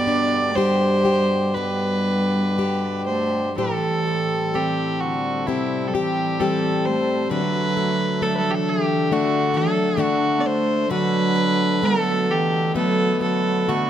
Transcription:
0.00 3.58 G2 medium
0.00 3.54 B2 medium
0.00 3.54 D3 medium
0.00 0.56 B3 medium
0.00 3.54 G4 medium
0.00 0.57 D5 loud
0.07 0.55 D4 medium
0.54 1.54 G3 medium
0.54 2.57 D4 medium
0.54 1.05 G4 medium
0.54 1.56 C5 medium
1.05 2.58 G4 medium
1.54 3.07 G3 medium
1.54 2.58 B3 soft
1.54 3.05 B4 medium
2.58 3.68 D4 soft
2.58 3.58 G4 medium
3.06 3.54 A3 medium
3.06 3.53 C5 medium
3.57 7.32 A2 medium
3.57 4.56 E3 medium
3.57 7.29 G3 medium
3.57 7.28 C4 medium
3.57 4.55 G4 soft
3.57 4.56 A4 medium
3.57 12.72 A4 medium
4.08 4.53 G3 soft
4.54 5.04 E3 medium
4.54 5.46 G3 soft
4.54 5.47 C4 soft
4.54 5.02 G4 medium
5.01 5.51 D3 medium
5.01 5.48 F#4 medium
5.47 5.90 C3 medium
5.47 6.40 G3 soft
5.47 6.39 C4 medium
5.47 5.89 E4 medium
5.47 5.94 G4 soft
5.88 5.96 F#3 soft
5.88 5.95 A4 medium
5.93 6.40 E3 medium
5.93 6.41 G4 medium
6.40 6.87 E3 medium
6.40 7.41 G3 soft
6.40 7.41 C4 medium
6.40 7.31 G4 medium
6.40 6.87 A4 medium
6.85 7.30 A3 medium
6.85 7.31 C5 medium
7.30 10.89 D3 medium
7.30 8.22 F#3 medium
7.30 10.87 A3 medium
7.30 10.87 D4 medium
7.30 9.13 F#4 medium
7.30 8.24 B4 loud
7.77 8.22 A3 medium
8.22 8.34 F#3 medium
8.22 9.11 A3 soft
8.22 9.12 D4 soft
8.22 8.37 A4 medium
8.32 8.49 F#3 medium
8.32 8.37 G3 soft
8.32 8.40 B4 medium
8.38 8.52 A4 medium
8.48 8.51 E3 soft
8.48 8.68 F#3 medium
8.48 8.56 G4 medium
8.55 8.71 A4 medium
8.67 9.10 E3 medium
8.67 9.14 G4 medium
9.09 9.57 D3 medium
9.09 9.97 A3 medium
9.09 9.98 D4 medium
9.09 9.58 F#4 medium
9.13 9.54 F#4 medium
9.54 10.02 F#3 medium
9.54 9.99 F#4 medium
9.54 10.02 A4 medium
9.97 10.40 D3 medium
9.97 11.35 A3 medium
9.97 11.83 D4 medium
9.97 10.91 F#4 medium
9.97 10.42 F#4 medium
10.38 10.47 B3 medium
10.38 10.48 D5 medium
10.46 10.91 A3 medium
10.46 10.91 C5 medium
10.91 13.89 B2 medium
10.91 13.89 D3 medium
10.91 11.83 F#3 medium
10.91 11.83 F#4 soft
10.91 11.86 B4 loud
11.36 11.81 A3 medium
11.83 12.30 F#3 medium
11.83 12.74 A3 medium
11.83 12.75 B3 medium
11.83 12.32 A4 loud
12.29 12.75 E3 medium
12.29 12.75 G4 medium
12.75 13.19 F#3 medium
12.75 13.68 A3 medium
12.75 13.69 B3 medium
12.75 13.20 F#4 medium
12.75 13.19 A4 medium
12.75 13.89 B4 medium
13.21 13.69 F#3 medium
13.21 13.68 F#4 medium
13.21 13.70 A4 medium
13.67 13.89 D3 medium
13.67 13.89 A3 medium
13.67 13.89 B3 soft
13.67 13.89 F#4 medium

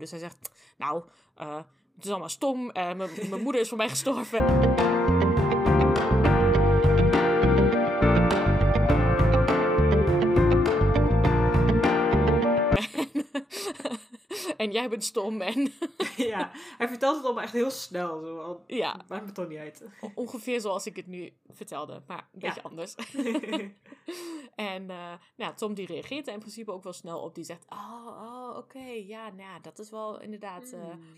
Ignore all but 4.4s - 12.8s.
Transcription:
4.40 4.67 F3 medium
4.40 4.67 A#3 medium
4.40 8.86 A#3 medium
4.40 4.67 C4 medium
4.40 4.67 G4 medium
4.40 4.75 C5 loud
4.40 11.21 F5 medium
4.40 8.86 G5 medium
4.40 6.23 C6 medium
4.49 4.71 C2 medium
4.49 muted clean electric guitar stroke soft
4.49 cajon bass medium
4.63 4.74 A#3 medium
4.78 5.50 F3 medium
4.78 5.50 A#3 medium
4.78 4.88 A#3 medium
4.78 5.50 C4 medium
4.78 5.40 A#4 medium
4.78 5.50 A5 medium
4.78 cajon slap medium
4.92 muted clean electric guitar stroke soft
5.08 5.30 F2 medium
5.08 cajon slap soft
5.22 5.32 G3 medium
5.37 5.99 G4 loud
5.37 cajon bass medium
5.37 cajon slap medium
5.52 5.62 A#3 medium
5.52 cajon slap soft
5.65 5.88 D2 medium
5.65 6.22 F3 medium
5.65 6.23 A#3 medium
5.65 6.25 C4 medium
5.65 6.24 G4 medium
5.65 muted clean electric guitar stroke soft
5.65 cajon bass medium
5.81 5.92 C4 medium
5.96 6.26 A4 loud
5.96 cajon slap medium
6.11 6.22 C2 medium
6.24 6.36 G1 medium
6.24 6.97 F3 medium
6.24 6.97 A#3 medium
6.24 6.97 D4 medium
6.24 6.36 D4 medium
6.24 6.97 G4 medium
6.24 7.69 A#4 loud
6.24 12.76 D6 medium
6.24 cajon bass medium
6.40 6.51 F#1 medium
6.54 6.77 G1 medium
6.54 6.65 G3 medium
6.54 cajon slap soft
6.84 7.06 G1 medium
6.84 muted clean electric guitar stroke soft
6.84 cajon bass medium
6.99 7.09 F3 medium
7.13 7.85 F3 medium
7.13 7.85 A#3 medium
7.13 7.86 D4 medium
7.13 7.86 G4 medium
7.13 muted clean electric guitar stroke soft
7.13 cajon slap medium
7.43 7.65 C2 medium
7.43 7.54 F3 medium
7.43 cajon slap soft
7.58 7.68 G3 medium
7.72 7.83 A#3 medium
7.72 8.28 D5 loud
7.72 cajon slap medium
7.86 muted clean electric guitar stroke soft
7.86 cajon slap soft
8.01 8.24 A#1 medium
8.01 8.73 F3 medium
8.01 8.74 A#3 medium
8.01 8.74 D4 medium
8.01 8.74 A4 medium
8.01 cajon slap soft
8.17 8.27 F3 medium
8.31 8.42 G3 medium
8.31 8.92 D5 loud
8.31 cajon slap loud
8.46 8.57 G1 medium
8.60 8.71 G1 medium
8.60 muted clean electric guitar stroke soft
8.60 cajon slap soft
8.75 8.86 G#1 medium
8.75 8.86 A#3 medium
8.89 9.12 A1 loud
8.89 9.37 F3 medium
8.89 9.37 C4 medium
8.89 9.38 D4 medium
8.89 9.00 D4 medium
8.89 9.38 A4 medium
8.89 11.23 C5 medium
8.89 9.49 C5 loud
8.89 12.76 A5 medium
8.89 cajon bass loud
9.19 9.41 A1 medium
9.19 muted clean electric guitar stroke soft
9.19 cajon bass medium
9.34 9.44 C4 medium
9.48 10.20 F3 medium
9.48 10.21 C4 medium
9.48 9.59 C4 medium
9.48 10.21 D4 medium
9.48 10.21 A4 medium
9.48 10.02 A4 medium
9.48 cajon slap loud
9.63 muted clean electric guitar stroke soft
9.78 10.00 D2 medium
9.78 cajon slap soft
9.92 10.03 G3 medium
10.01 10.10 G4 medium
10.07 10.69 F4 medium
10.07 cajon bass medium
10.07 cajon slap medium
10.22 10.32 A3 medium
10.22 cajon slap soft
10.36 10.59 A1 medium
10.36 11.09 F3 medium
10.36 11.09 C4 medium
10.36 11.09 D4 medium
10.36 11.09 C5 medium
10.36 muted clean electric guitar stroke soft
10.36 cajon bass medium
10.52 10.62 C4 medium
10.66 10.95 A4 loud
10.66 cajon slap medium
10.81 10.92 G1 medium
10.95 11.07 G#1 medium
10.95 11.06 D4 medium
10.95 12.39 A#4 loud
10.95 cajon slap soft
11.10 11.21 A1 medium
11.24 11.47 A#1 medium
11.24 11.73 F3 medium
11.24 11.73 A#3 medium
11.24 12.76 A#3 medium
11.24 11.35 A#3 medium
11.24 11.73 D4 medium
11.24 12.76 F5 medium
11.24 11.73 A5 medium
11.24 cajon bass loud
11.54 11.76 A#1 medium
11.54 muted clean electric guitar stroke soft
11.54 cajon bass medium
11.69 11.80 A3 medium
11.83 12.56 F3 medium
11.83 12.56 A#3 medium
11.83 12.56 D4 medium
11.83 12.56 G4 medium
11.83 muted clean electric guitar stroke soft
11.83 cajon slap medium
12.13 12.35 D2 medium
12.13 12.23 G3 medium
12.13 cajon slap soft
12.28 12.38 A3 medium
12.42 12.53 A#3 medium
12.42 12.76 D5 loud
12.42 cajon slap medium
12.57 muted clean electric guitar stroke soft
12.57 cajon slap soft
12.71 12.76 A#1 medium
12.71 12.76 F3 medium
12.71 12.76 A#3 medium
12.71 12.76 D4 medium
12.71 12.76 A4 medium
12.71 cajon slap soft

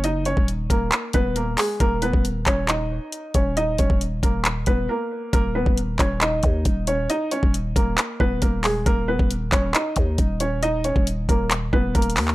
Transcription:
0.00 0.35 F#1 loud
0.00 closed hi-hat medium
0.04 0.25 D#4 medium
0.04 0.24 D#5 loud
0.25 0.47 C#4 medium
0.25 0.46 C#5 medium
0.25 closed hi-hat medium
0.37 0.69 D#1 loud
0.37 kick medium
0.48 closed hi-hat medium
0.70 0.91 D#1 loud
0.70 1.12 A#3 medium
0.70 1.11 A#4 medium
0.70 kick medium
0.70 closed hi-hat medium
0.92 clap loud
0.92 closed hi-hat medium
1.13 1.56 D#1 loud
1.13 1.35 B3 medium
1.13 1.34 B4 medium
1.13 kick medium
1.13 closed hi-hat medium
1.36 1.57 A#3 medium
1.36 1.56 A#4 medium
1.36 closed hi-hat medium
1.58 1.79 G#3 medium
1.58 1.78 G#4 medium
1.58 clap loud
1.58 open hi-hat medium
1.80 2.12 D#1 loud
1.80 2.01 A#3 medium
1.80 2.00 A#4 loud
1.80 kick loud
1.80 closed hi-hat medium
2.02 2.23 B3 medium
2.02 2.23 B4 medium
2.02 closed hi-hat medium
2.13 2.45 D#1 loud
2.13 kick loud
2.25 closed hi-hat medium
2.46 2.99 D#1 loud
2.46 2.67 C#4 medium
2.46 2.67 C#5 medium
2.46 kick medium
2.46 clap medium
2.46 closed hi-hat medium
2.68 3.31 D#4 medium
2.68 3.31 D#5 medium
2.68 clap loud
2.68 closed hi-hat medium
3.12 closed hi-hat medium
3.34 3.77 D#1 loud
3.34 3.55 C#4 medium
3.34 3.55 C#5 medium
3.34 kick loud
3.34 closed hi-hat medium
3.57 3.77 D#4 medium
3.57 3.77 D#5 loud
3.57 closed hi-hat medium
3.78 3.89 D#1 loud
3.78 4.00 C#4 medium
3.78 3.99 C#5 medium
3.78 kick medium
3.78 closed hi-hat medium
3.90 4.22 D#1 loud
3.90 kick medium
4.01 closed hi-hat medium
4.23 4.65 D#1 loud
4.23 4.44 A#3 medium
4.23 4.43 A#4 medium
4.23 kick medium
4.23 closed hi-hat medium
4.45 clap loud
4.45 closed hi-hat medium
4.66 4.88 D#1 loud
4.66 4.88 B3 medium
4.66 4.87 B4 medium
4.66 kick medium
4.66 closed hi-hat medium
4.89 5.31 A#3 medium
4.89 5.31 A#4 medium
5.33 5.65 D#1 loud
5.33 5.54 A#3 medium
5.33 5.53 A#4 loud
5.33 kick loud
5.33 closed hi-hat medium
5.55 5.76 B3 medium
5.55 5.75 B4 medium
5.66 5.98 D#1 loud
5.66 kick loud
5.78 closed hi-hat medium
5.99 6.42 D#1 loud
5.99 6.20 C#4 medium
5.99 6.20 C#5 medium
5.99 kick medium
5.99 clap medium
5.99 closed hi-hat medium
6.21 6.84 D#4 medium
6.21 6.84 D#5 medium
6.21 clap loud
6.21 closed hi-hat medium
6.43 6.65 D#2 loud
6.43 kick medium
6.43 closed hi-hat medium
6.65 7.08 D#1 loud
6.65 kick medium
6.65 closed hi-hat medium
6.87 7.08 C#4 medium
6.87 7.08 C#5 medium
6.87 closed hi-hat medium
7.10 7.30 D#4 medium
7.10 7.30 D#5 loud
7.10 closed hi-hat medium
7.31 7.52 C#4 medium
7.31 7.52 C#5 medium
7.31 closed hi-hat medium
7.43 7.75 D#1 loud
7.43 kick loud
7.54 closed hi-hat medium
7.76 7.97 D#1 loud
7.76 8.18 A#3 medium
7.76 8.17 A#4 medium
7.76 kick medium
7.76 closed hi-hat medium
7.98 clap loud
7.98 closed hi-hat medium
8.20 8.41 D#1 loud
8.20 8.41 B3 medium
8.20 8.40 B4 loud
8.20 kick loud
8.42 8.84 D#1 loud
8.42 8.63 A#3 medium
8.42 8.62 A#4 medium
8.42 kick medium
8.42 closed hi-hat medium
8.64 8.85 G#3 medium
8.64 8.84 G#4 medium
8.64 clap loud
8.64 open hi-hat medium
8.86 9.18 D#1 loud
8.86 9.07 A#3 medium
8.86 9.06 A#4 loud
8.86 kick loud
8.86 closed hi-hat medium
9.08 9.29 B3 medium
9.08 9.28 B4 medium
9.19 9.51 D#1 loud
9.19 kick loud
9.31 closed hi-hat medium
9.52 9.74 D#1 loud
9.52 9.73 C#4 medium
9.52 9.73 C#5 medium
9.52 kick medium
9.52 clap loud
9.52 closed hi-hat medium
9.74 10.37 D#4 medium
9.74 10.37 D#5 medium
9.74 clap loud
9.74 closed hi-hat medium
9.96 10.18 D#2 loud
9.96 kick loud
9.96 closed hi-hat medium
10.18 10.93 D#1 loud
10.18 kick medium
10.18 closed hi-hat medium
10.40 10.61 C#4 medium
10.40 10.61 C#5 medium
10.40 closed hi-hat medium
10.63 10.83 D#4 medium
10.63 10.83 D#5 loud
10.63 closed hi-hat medium
10.84 11.05 C#4 medium
10.84 11.05 C#5 medium
10.84 closed hi-hat medium
10.96 11.27 D#1 loud
10.96 kick loud
11.07 closed hi-hat medium
11.29 11.71 D#1 loud
11.29 11.50 A#3 medium
11.29 11.49 A#4 medium
11.29 kick loud
11.29 closed hi-hat medium
11.51 clap loud
11.51 closed hi-hat medium
11.73 11.94 D#1 loud
11.73 11.94 B3 medium
11.73 11.93 B4 medium
11.73 kick loud
11.95 12.19 D#1 loud
11.95 12.35 A#3 medium
11.95 12.35 A#4 medium
11.95 kick medium
11.95 closed hi-hat medium
12.02 closed hi-hat medium
12.10 closed hi-hat medium
12.17 12.35 D#2 loud
12.17 clap loud
12.17 open hi-hat medium
12.28 clap medium

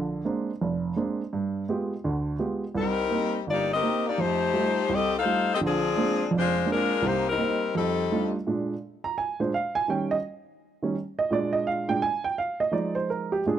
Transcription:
0.00 0.21 A#1 medium
0.00 0.21 D3 medium
0.25 0.49 G#3 soft
0.25 0.49 A#3 soft
0.25 0.50 C4 soft
0.25 0.50 D4 medium
0.61 0.92 F1 medium
0.96 1.21 G#3 medium
0.96 1.21 A#3 soft
0.96 1.21 C4 soft
0.96 1.21 D4 medium
1.33 1.64 G2 medium
1.69 1.92 G#3 soft
1.69 1.93 B3 soft
1.69 1.93 F4 soft
1.69 1.93 G4 medium
2.04 2.35 D2 medium
2.04 2.35 D3 medium
2.39 2.63 G#3 soft
2.39 2.63 B3 soft
2.39 2.63 F4 soft
2.39 2.63 G4 soft
2.75 3.06 C2 medium
2.75 3.44 G3 medium
2.75 3.44 C4 medium
2.75 3.44 D#4 medium
2.75 3.44 A#4 medium
3.11 3.35 A#3 soft
3.11 3.35 C4 soft
3.11 3.35 D#4 soft
3.47 3.78 G1 medium
3.47 3.71 A#3 medium
3.47 3.71 D#4 medium
3.47 3.71 G4 medium
3.47 3.71 D5 loud
3.73 4.04 C4 medium
3.73 4.05 G4 medium
3.73 4.04 A#4 medium
3.73 4.04 D#5 loud
3.82 4.06 A#3 soft
3.82 4.06 C4 soft
3.82 4.07 D#4 medium
4.08 4.19 A#3 medium
4.08 4.20 D#4 medium
4.08 4.20 G4 medium
4.08 4.20 D5 medium
4.18 4.49 F2 medium
4.18 4.91 A3 medium
4.18 4.91 D#4 medium
4.18 4.91 G4 medium
4.18 4.91 C5 loud
4.54 4.77 G3 soft
4.54 4.78 A3 soft
4.54 4.78 D#4 soft
4.54 4.78 F4 soft
4.89 5.20 C2 medium
4.93 5.14 C4 medium
4.93 5.14 G4 medium
4.93 5.14 A4 medium
4.93 5.14 D#5 loud
5.18 5.51 D#4 medium
5.18 5.51 A4 medium
5.18 5.51 C5 medium
5.18 5.51 F5 loud
5.25 5.49 G3 soft
5.25 5.49 A3 soft
5.25 5.49 D#4 soft
5.25 5.49 F4 medium
5.54 5.59 C4 medium
5.54 5.58 G4 medium
5.54 5.58 A4 medium
5.54 5.58 D#5 medium
5.61 5.91 A#1 medium
5.61 5.92 D3 medium
5.65 6.30 F3 medium
5.65 6.30 C4 medium
5.65 6.31 D4 medium
5.65 6.30 G#4 loud
5.97 6.20 G#3 soft
5.97 6.21 A#3 soft
5.97 6.21 C4 soft
5.97 6.21 D4 medium
6.31 6.62 F1 medium
6.31 6.62 F2 medium
6.38 6.68 G#3 medium
6.38 6.68 D4 medium
6.38 6.68 F4 medium
6.38 6.68 C5 loud
6.66 6.91 G#3 soft
6.66 6.91 A#3 soft
6.66 6.91 C4 soft
6.66 6.91 D4 medium
6.71 7.06 G#3 medium
6.71 7.05 D4 medium
6.71 7.05 F4 medium
6.71 7.05 A#4 medium
7.02 7.33 C2 medium
7.02 7.33 C3 medium
7.07 7.27 A#3 medium
7.07 7.27 D#4 medium
7.07 7.27 G4 medium
7.07 7.27 C5 medium
7.28 7.73 G3 medium
7.28 7.73 C4 medium
7.28 7.73 D#4 medium
7.28 7.72 A#4 medium
7.38 7.62 A#3 soft
7.38 7.62 C4 soft
7.38 7.63 D#4 medium
7.75 8.05 F2 medium
7.75 8.30 G3 medium
7.75 8.30 C4 medium
7.75 8.30 D#4 medium
7.75 8.30 A4 medium
8.12 8.35 G3 soft
8.12 8.35 A3 soft
8.12 8.35 D4 soft
8.12 8.35 D#4 soft
8.12 8.35 F4 medium
8.47 8.73 A#2 soft
8.47 8.73 G#3 soft
8.47 8.73 D4 medium
9.04 9.17 A#5 medium
9.18 9.39 G#5 medium
9.40 9.51 A#2 soft
9.40 9.52 G#3 soft
9.40 9.52 D4 soft
9.40 9.53 C5 medium
9.54 9.75 F5 medium
9.75 9.88 G#5 medium
9.88 10.14 D#3 soft
9.88 10.15 G3 soft
9.88 10.15 C#4 medium
9.88 10.11 G5 medium
10.11 10.19 D#5 medium
10.83 10.94 D#3 soft
10.83 10.95 G3 soft
10.83 10.95 C#4 soft
11.19 11.31 D#5 medium
11.30 11.86 A#2 soft
11.30 11.86 G#3 soft
11.30 11.87 D4 medium
11.30 11.54 D5 medium
11.53 11.66 D#5 medium
11.67 11.88 F5 medium
11.88 12.00 A#2 soft
11.88 12.01 G#3 soft
11.88 12.00 D4 soft
11.88 12.02 G5 medium
12.02 12.24 G#5 medium
12.24 12.37 G5 medium
12.38 12.60 F5 medium
12.60 12.73 D#5 medium
12.71 13.40 F3 soft
12.71 13.40 G#3 soft
12.71 13.40 D#4 medium
12.71 12.95 D5 medium
12.95 13.08 C5 medium
13.10 13.31 A#4 medium
13.32 13.44 G4 medium
13.46 13.58 A#2 soft
13.46 13.58 G#3 soft
13.46 13.58 D4 medium
13.46 13.58 G#4 medium

